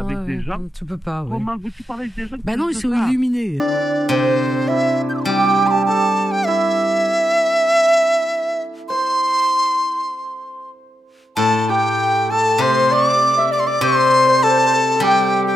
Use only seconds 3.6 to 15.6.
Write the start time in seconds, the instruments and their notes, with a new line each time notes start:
Already playing: guzheng D3, hammered dulcimer C4 D4 E4 G4 A4, dizi D5
4.09 guzheng C3, hammered dulcimer C4, dizi C5
4.68 hammered dulcimer E4, dizi E5
5.09 dizi G6
5.15 dizi D6 E6
5.19 dizi A5 C6
5.25 guzheng G3, hammered dulcimer G4, dizi G5
5.37 hammered dulcimer G4
5.44 hammered dulcimer G4
5.52 hammered dulcimer G4
5.59 hammered dulcimer G4
5.67 hammered dulcimer G4, dizi A5 C6
5.73 hammered dulcimer G4
5.86 hammered dulcimer A4, dizi A5
6.31 dizi G5
6.46 hammered dulcimer E4, dizi E5
8.88 hammered dulcimer C5, dizi C6
11.36 guzheng A2, hammered dulcimer A4, soprano saxophone A4, dizi A5
11.62 dizi A5
11.69 hammered dulcimer G4, soprano saxophone G4, dizi G5
12.31 soprano saxophone A4, hammered dulcimer A4, dizi A5
12.58 guzheng C3, hammered dulcimer C5, soprano saxophone C5, dizi C6
12.91 soprano saxophone D5, hammered dulcimer D5, dizi D6
13.38 soprano saxophone E5, hammered dulcimer E5
13.52 soprano saxophone D5, dizi D6
13.60 dizi C6
13.67 hammered dulcimer D5, soprano saxophone D5, dizi D6
13.81 guzheng C3, hammered dulcimer C5, soprano saxophone C5, dizi C6
14.27 hammered dulcimer C5, soprano saxophone C5
14.43 hammered dulcimer A4, soprano saxophone A4, dizi A5
14.51 soprano saxophone C5
14.59 soprano saxophone A4
14.67 soprano saxophone C5
14.74 soprano saxophone A4
14.96 hammered dulcimer A4
15.00 guzheng G3, soprano saxophone G4, hammered dulcimer G4, dizi G5
15.47 soprano saxophone G4, dizi G5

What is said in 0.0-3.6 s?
Avec ouais, des gens, Tu peux pas. ouais. comment veux-tu parler avec des gens Bah non, ils sont illuminés.